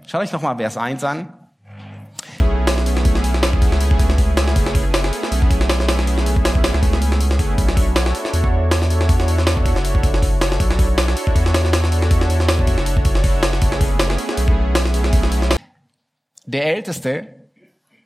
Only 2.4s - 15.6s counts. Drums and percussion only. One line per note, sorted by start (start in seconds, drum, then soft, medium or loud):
2.40 kick loud
2.67 snare loud
2.67 open hi-hat medium
2.78 snare soft
2.86 open hi-hat medium
2.97 snare soft
3.05 kick loud
3.05 open hi-hat medium
3.15 snare soft
3.24 open hi-hat medium
3.34 snare soft
3.43 snare loud
3.43 open hi-hat medium
3.53 kick loud
3.62 kick loud
3.62 open hi-hat medium
3.72 snare soft
3.81 open hi-hat medium
3.91 kick loud
3.99 kick loud
3.99 open hi-hat medium
4.10 snare soft
4.18 kick medium
4.18 open hi-hat medium
4.37 snare loud
4.37 open hi-hat medium
4.48 snare soft
4.56 kick loud
4.56 open hi-hat medium
4.66 snare medium
4.75 kick loud
4.75 open hi-hat medium
4.94 snare loud
4.94 open hi-hat medium
5.04 snare medium
5.13 open hi-hat medium
5.23 snare soft
5.32 open hi-hat medium
5.42 kick loud
5.51 kick loud
5.51 open hi-hat medium
5.61 snare medium
5.69 snare loud
5.69 open hi-hat medium
5.80 snare soft
5.89 snare loud
5.89 open hi-hat medium
5.99 snare soft
6.07 open hi-hat medium
6.18 snare soft
6.26 open hi-hat medium
6.36 kick medium
6.45 snare loud
6.45 open hi-hat medium
6.55 kick loud
6.64 snare loud
6.64 open hi-hat medium
6.74 snare soft
6.83 kick loud
6.83 open hi-hat medium
6.93 snare soft
7.02 open hi-hat medium
7.12 snare soft
7.21 open hi-hat medium
7.31 snare soft
7.39 kick medium
7.39 open hi-hat medium
7.58 kick loud
7.58 open hi-hat medium
7.69 snare medium
7.77 kick loud
7.77 open hi-hat medium
7.96 snare loud
7.96 open hi-hat medium
8.06 snare medium
8.15 open hi-hat medium
8.25 snare soft
8.34 open hi-hat medium
8.44 kick loud
8.71 snare loud
8.71 open hi-hat medium
8.82 snare soft
8.90 open hi-hat medium
9.01 snare soft
9.09 kick loud
9.09 open hi-hat medium
9.20 snare soft
9.28 open hi-hat medium
9.38 snare soft
9.47 snare loud
9.47 open hi-hat medium
9.57 kick medium
9.66 kick loud
9.66 open hi-hat medium
9.76 snare soft
9.85 open hi-hat medium
9.95 kick loud
10.03 kick loud
10.03 open hi-hat medium
10.14 snare soft
10.22 kick medium
10.22 open hi-hat medium
10.41 snare loud
10.41 open hi-hat medium
10.52 snare soft
10.60 kick loud
10.60 open hi-hat medium
10.71 snare medium
10.79 kick loud
10.79 open hi-hat medium
10.98 snare loud
10.98 open hi-hat medium
11.08 snare medium
11.17 open hi-hat medium
11.27 kick medium
11.36 kick medium
11.36 open hi-hat medium
11.46 snare soft
11.54 snare loud
11.54 open hi-hat medium
11.65 snare soft
11.73 snare loud
11.73 open hi-hat medium
11.84 snare soft
11.92 open hi-hat medium
12.02 snare soft
12.11 kick loud
12.11 open hi-hat medium
12.21 snare soft
12.30 open hi-hat medium
12.40 snare soft
12.48 snare loud
12.48 open hi-hat medium
12.59 kick loud
12.67 kick loud
12.67 open hi-hat medium
12.78 snare soft
12.86 open hi-hat medium
12.97 kick loud
13.05 kick loud
13.05 open hi-hat medium
13.15 snare soft
13.24 kick medium
13.24 open hi-hat medium
13.43 snare loud
13.43 open hi-hat medium
13.53 snare soft
13.62 kick loud
13.62 open hi-hat medium
13.72 snare soft
13.81 kick loud
13.81 open hi-hat medium
13.99 snare loud
13.99 open hi-hat medium
14.10 snare medium
14.18 open hi-hat medium
14.29 snare soft
14.37 open hi-hat medium
14.48 kick loud
14.75 snare loud
14.75 open hi-hat medium
14.85 snare soft
14.94 open hi-hat medium
15.04 snare soft
15.13 kick loud
15.13 open hi-hat medium
15.23 snare soft
15.32 open hi-hat medium
15.42 snare soft
15.51 snare loud
15.51 open hi-hat medium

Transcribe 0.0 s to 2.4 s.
Schaut euch nochmal Vers 1 an.